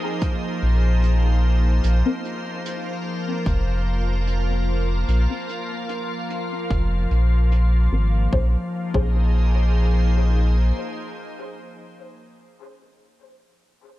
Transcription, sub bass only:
0.62 1.80 A#1 medium
1.84 2.03 A#1 medium
3.46 5.05 F1 medium
5.08 5.27 A#1 medium
6.71 7.06 F1 medium
7.11 7.88 A#1 loud
7.92 8.28 G#1 medium
8.33 8.56 A#1 medium
8.94 10.72 A#1 medium

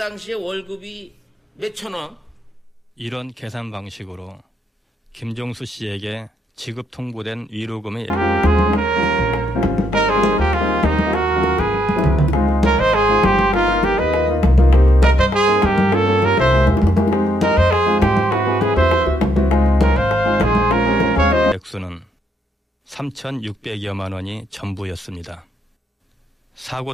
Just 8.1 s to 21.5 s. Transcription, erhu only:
8.16 8.46 A#4 medium
8.45 8.74 C5 medium
8.75 9.60 C#5 medium
9.93 10.10 D#5 medium
10.08 10.37 C5 medium
10.38 10.55 A#4 medium
10.53 10.86 G#4 medium
10.84 11.16 G4 medium
11.14 11.61 A#4 medium
11.59 12.19 B4 medium
12.64 12.81 C#5 medium
12.79 12.95 D#5 medium
12.94 13.23 C5 medium
13.23 13.53 C5 medium
13.53 13.83 A#4 medium
13.83 13.99 A#4 medium
13.98 14.28 D#5 medium
15.03 15.10 D#5 medium
15.18 15.25 D#5 medium
15.33 15.65 C5 medium
15.64 15.95 A#4 medium
15.93 16.24 C#5 medium
16.24 16.38 C#5 medium
16.38 16.66 E5 medium
17.42 17.57 D#5 medium
17.57 17.73 D#5 medium
17.72 18.00 C5 medium
18.01 18.33 C5 medium
18.31 18.62 B4 medium
18.62 18.77 B4 medium
18.77 19.05 E5 medium
19.82 19.98 C#5 medium
19.97 20.44 F5 medium
20.42 20.73 C5 medium
20.72 21.16 C#5 medium
21.17 21.34 F5 medium
21.32 21.52 D#5 medium

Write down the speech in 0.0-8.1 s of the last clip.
당시에 월급이 몇천 원 이런 계산 방식으로 김종수 씨에게 지급 통보된 위로금의